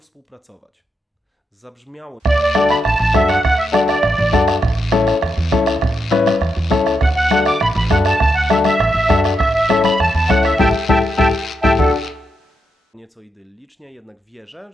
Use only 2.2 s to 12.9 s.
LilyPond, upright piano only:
\new Staff \with { instrumentName = "Upright piano" } { \time 4/4 \key d \major \tempo 4 = 201 r4 <d' fis' a'>8 r4. <d' fis' a'>8 r8 | r4 <d' fis' a'>8 r4. <d' fis' a'>8 r8 | r4 <cis' e' a'>8 r4. <cis' e' a'>8 r8 | r4 <cis' e' b'>8 r4. <cis' e' a'>8 r8 |
r4 <d' fis' a'>8 r4. <d' fis' a'>8 r8 | r4 <d' fis' a'>8 r4. <d' fis' a'>8 r8 | r4 <cis' e' a'>8 r4. <cis' e' a'>8 r8 | <e' g' a'>8 r8 <e' g' a'>8 r8 <e' g' a'>8 r4 <e' g' a'>8 |
<d' fis' a'>8 r2. r8 | }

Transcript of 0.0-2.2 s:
współpracować. Zabrzmiało